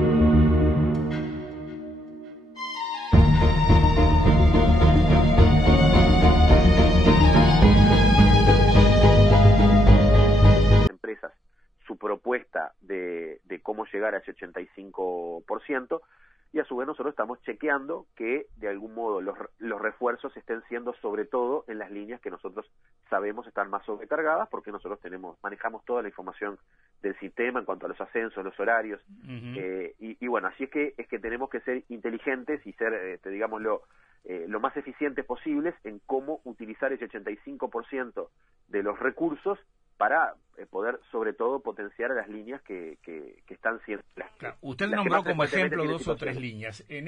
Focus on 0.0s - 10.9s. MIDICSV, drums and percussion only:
0, 0, Header, 1, 2, 480
1, 0, Start_track
1, 0, Key_signature, -6, "minor"
1, 0, Tempo, 560748
1, 764, Time_signature, 4, 2, 24, 8
1, 9308, End_track
2, 0, Start_track
2, 0, Title_t, "Taiko and cinematic ensemble drums"
2, 2682, Note_on_c, 9, 41, 78
2, 2767, Note_off_c, 9, 41, 0
2, 3163, Note_on_c, 9, 41, 63
2, 3249, Note_off_c, 9, 41, 0
2, 3643, Note_on_c, 9, 41, 71
2, 3728, Note_off_c, 9, 41, 0
2, 4603, Note_on_c, 9, 41, 79
2, 4689, Note_off_c, 9, 41, 0
2, 5084, Note_on_c, 9, 41, 65
2, 5170, Note_off_c, 9, 41, 0
2, 5566, Note_on_c, 9, 41, 75
2, 5652, Note_off_c, 9, 41, 0
2, 6526, Note_on_c, 9, 41, 88
2, 6612, Note_off_c, 9, 41, 0
2, 7006, Note_on_c, 9, 41, 72
2, 7092, Note_off_c, 9, 41, 0
2, 7489, Note_on_c, 9, 41, 74
2, 7575, Note_off_c, 9, 41, 0
2, 8447, Note_on_c, 9, 41, 81
2, 8533, Note_off_c, 9, 41, 0
2, 8927, Note_on_c, 9, 41, 61
2, 9012, Note_off_c, 9, 41, 0
2, 9308, End_track
0, 0, End_of_file